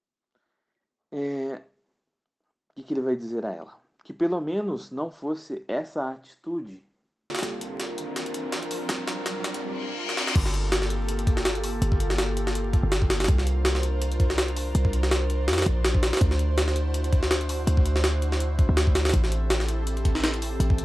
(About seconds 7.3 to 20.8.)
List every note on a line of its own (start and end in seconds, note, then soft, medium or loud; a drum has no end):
7.30 7.41 G1 loud
7.30 10.32 F4 medium
7.30 riser medium
7.35 snare medium
7.35 closed hi-hat medium
7.39 8.88 C2 loud
7.39 snare medium
7.39 closed hi-hat medium
7.43 10.33 C4 medium
7.43 10.33 D4 medium
7.43 10.33 A#4 medium
7.43 snare medium
7.43 closed hi-hat loud
7.61 closed hi-hat medium
7.80 snare medium
7.80 closed hi-hat medium
7.98 closed hi-hat medium
8.16 snare medium
8.16 closed hi-hat medium
8.26 closed hi-hat soft
8.34 closed hi-hat medium
8.52 snare medium
8.52 closed hi-hat medium
8.63 closed hi-hat soft
8.71 open hi-hat medium
8.89 9.62 C2 loud
8.89 snare medium
8.89 closed hi-hat loud
9.08 snare medium
9.08 closed hi-hat medium
9.26 snare medium
9.26 closed hi-hat medium
9.44 snare medium
9.44 closed hi-hat medium
9.54 closed hi-hat medium
9.62 reverse cymbal medium
10.09 snare medium
10.17 snare medium
10.27 snare medium
10.36 11.81 G1 loud
10.36 13.26 A#3 medium
10.36 16.17 F4 medium
10.36 13.26 G4 medium
10.36 13.26 A4 loud
10.36 kick loud
10.36 closed hi-hat medium
10.36 crash loud
10.46 snare soft
10.54 closed hi-hat medium
10.72 snare loud
10.72 closed hi-hat medium
10.82 snare medium
10.90 closed hi-hat medium
11.09 closed hi-hat medium
11.19 closed hi-hat soft
11.27 kick loud
11.27 closed hi-hat medium
11.37 snare medium
11.45 snare loud
11.45 closed hi-hat medium
11.55 closed hi-hat soft
11.64 open hi-hat medium
11.82 12.82 G1 loud
11.82 closed hi-hat loud
11.92 kick medium
12.00 closed hi-hat medium
12.10 snare medium
12.18 snare loud
12.18 closed hi-hat medium
12.37 closed hi-hat medium
12.47 snare medium
12.55 closed hi-hat medium
12.73 kick loud
12.73 closed hi-hat medium
12.83 13.27 G1 loud
12.92 snare loud
12.92 closed hi-hat medium
13.02 kick loud
13.10 snare loud
13.10 closed hi-hat medium
13.20 snare medium
13.20 closed hi-hat medium
13.24 snare medium
13.24 closed hi-hat medium
13.28 14.73 C2 loud
13.28 19.10 D4 medium
13.28 16.18 A#4 medium
13.28 19.10 C5 medium
13.28 kick loud
13.28 closed hi-hat medium
13.38 snare soft
13.47 closed hi-hat medium
13.65 snare loud
13.65 closed hi-hat medium
13.75 snare medium
13.83 closed hi-hat medium
14.02 closed hi-hat medium
14.12 closed hi-hat soft
14.20 kick loud
14.20 closed hi-hat medium
14.30 snare medium
14.38 snare loud
14.38 closed hi-hat medium
14.48 closed hi-hat soft
14.56 open hi-hat medium
14.75 15.49 C2 loud
14.75 closed hi-hat loud
14.85 kick medium
14.93 closed hi-hat medium
15.03 snare medium
15.11 snare loud
15.11 closed hi-hat medium
15.30 closed hi-hat medium
15.48 15.64 F2 loud
15.48 snare medium
15.48 closed hi-hat medium
15.53 snare medium
15.53 closed hi-hat medium
15.58 snare medium
15.58 closed hi-hat medium
15.62 snare medium
15.62 closed hi-hat medium
15.66 16.11 A#1 loud
15.66 kick loud
15.66 closed hi-hat medium
15.85 snare loud
15.85 closed hi-hat medium
15.95 kick loud
16.03 snare loud
16.03 closed hi-hat medium
16.13 snare medium
16.13 closed hi-hat medium
16.17 snare medium
16.17 closed hi-hat medium
16.21 17.66 D2 loud
16.21 20.85 E4 medium
16.21 19.11 F#4 medium
16.21 kick loud
16.21 closed hi-hat medium
16.31 snare soft
16.39 closed hi-hat medium
16.58 snare loud
16.58 closed hi-hat medium
16.68 snare medium
16.76 closed hi-hat medium
16.94 closed hi-hat medium
17.04 closed hi-hat soft
17.13 kick loud
17.13 closed hi-hat medium
17.23 snare medium
17.31 snare loud
17.31 closed hi-hat medium
17.41 closed hi-hat soft
17.49 open hi-hat medium
17.67 18.67 D2 loud
17.67 closed hi-hat loud
17.77 kick loud
17.86 closed hi-hat medium
17.96 snare medium
18.04 snare loud
18.04 closed hi-hat medium
18.22 closed hi-hat medium
18.32 snare medium
18.40 closed hi-hat medium
18.59 kick loud
18.59 closed hi-hat medium
18.69 19.12 D2 loud
18.77 snare loud
18.77 closed hi-hat medium
18.87 kick loud
18.95 snare loud
18.95 closed hi-hat medium
19.05 snare medium
19.05 closed hi-hat medium
19.09 snare medium
19.09 closed hi-hat medium
19.14 20.59 A1 loud
19.14 20.85 C4 medium
19.14 20.85 G4 medium
19.14 20.85 A4 medium
19.14 kick loud
19.14 closed hi-hat medium
19.24 snare soft
19.32 closed hi-hat medium
19.50 snare loud
19.50 closed hi-hat medium
19.60 snare medium
19.69 closed hi-hat medium
19.87 closed hi-hat medium
19.97 closed hi-hat soft
20.05 kick loud
20.05 closed hi-hat medium
20.15 snare medium
20.24 snare loud
20.24 closed hi-hat medium
20.34 closed hi-hat soft
20.42 open hi-hat medium
20.60 20.85 A1 loud
20.60 closed hi-hat medium
20.70 kick loud
20.78 closed hi-hat medium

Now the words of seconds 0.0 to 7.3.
é, o que, que ele vai dizer a ela? que pelo menos não fosse essa atitude